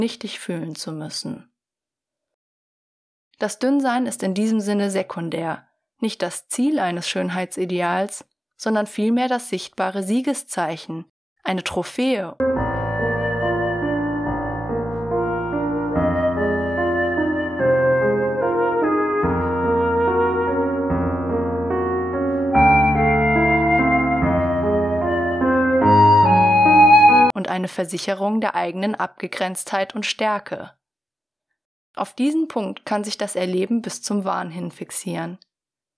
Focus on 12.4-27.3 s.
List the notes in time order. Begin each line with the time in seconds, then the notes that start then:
Already playing: E2 A3 C4 G4 C5
12.54 A1 D5
12.99 A#3
13.42 F4
13.82 D4
14.26 A1
14.69 A#3
15.10 F4 A#4
15.53 D4
15.92 F2 D#5
16.35 G#3 D5
16.77 F4
17.17 D#4
17.59 C3 C5
18.01 G#3
18.41 F4 A#4
18.82 D#4 G#4
19.23 F2 A#4
19.64 A#3
20.07 F#4
20.47 C#4
20.90 F2
21.29 A#3
21.70 F#4
22.13 C#4
22.52 D2 G5
22.95 A3 F5
23.35 E4
23.79 C4
24.22 F2 D#5
24.62 G#3
25.01 F4 D5
25.41 C4 C5
25.81 G#2 A#5
26.23 F#3 G#5
26.65 D#4
27.09 B3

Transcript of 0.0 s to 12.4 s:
nichtig fühlen zu müssen. Das Dünnsein ist in diesem Sinne sekundär, nicht das Ziel eines Schönheitsideals, sondern vielmehr das sichtbare Siegeszeichen, eine Trophäe